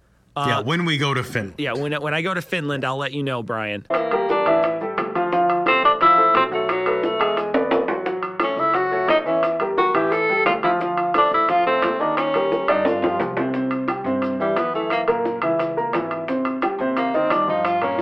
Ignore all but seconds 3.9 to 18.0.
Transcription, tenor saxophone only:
3.96 4.30 A#3 medium
4.31 4.62 D4 medium
5.68 5.83 C4 loud
5.85 5.92 D4 medium
6.02 6.33 E4 loud
6.37 6.44 C4 loud
6.54 6.69 A3 medium
6.71 7.07 F#3 medium
7.05 7.38 A3 medium
8.43 8.61 C#4 loud
8.60 8.77 E4 medium
8.76 9.09 F#4 loud
9.10 9.17 D#4 medium
9.27 9.42 C#4 medium
9.78 9.96 F#4 loud
9.94 10.13 G4 medium
10.12 10.45 A4 loud
10.46 10.54 F4 medium
10.64 10.71 E4 medium
11.18 11.32 D4 loud
11.34 11.52 E4 medium
11.50 11.66 F4 loud
11.67 12.02 C4 loud
12.01 12.17 D4 medium
12.17 12.65 C#4 medium
12.70 12.88 D#4 medium
12.86 13.20 F4 medium
14.41 14.59 G3 medium
14.57 14.74 B3 loud
14.75 14.91 A3 medium
14.92 15.02 A#3 medium
16.98 17.17 A#3 medium
17.15 17.33 C4 medium
17.32 17.48 D4 medium
17.50 17.67 D#4 medium
17.66 17.82 F4 medium
17.83 18.01 C#4 medium

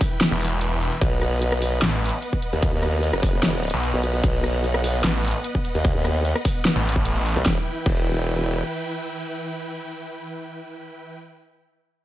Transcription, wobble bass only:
1.01 1.80 B1 loud
2.53 2.71 D#2 loud
2.73 3.12 D#2 medium
3.13 3.72 F#1 loud
3.94 4.22 B1 loud
4.24 5.03 B1 loud
5.75 5.94 D#2 loud
5.95 6.34 D#2 loud
7.36 7.44 C2 loud
7.46 7.57 E1 loud
7.86 8.63 E1 loud

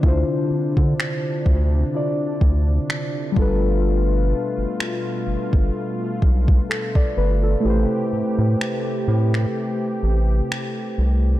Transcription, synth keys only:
0.00 1.87 D3 medium
0.00 1.89 D4 medium
0.00 1.90 E4 medium
0.06 1.91 F4 medium
0.06 1.92 C5 medium
1.92 3.35 D3 medium
1.92 3.33 D4 soft
1.92 3.37 E4 soft
1.92 3.35 F4 soft
1.96 3.38 D5 medium
3.32 7.11 G3 medium
3.32 7.12 D4 medium
3.37 7.13 F4 medium
3.37 6.67 A4 medium
3.42 6.68 B4 medium
6.70 6.94 A4 medium
6.96 7.16 D5 medium
7.18 7.42 B4 medium
7.43 7.88 A4 medium
7.60 11.40 A3 medium
7.60 11.40 E4 medium
7.65 11.40 G4 medium
7.65 11.40 B4 medium
7.70 11.40 C5 medium

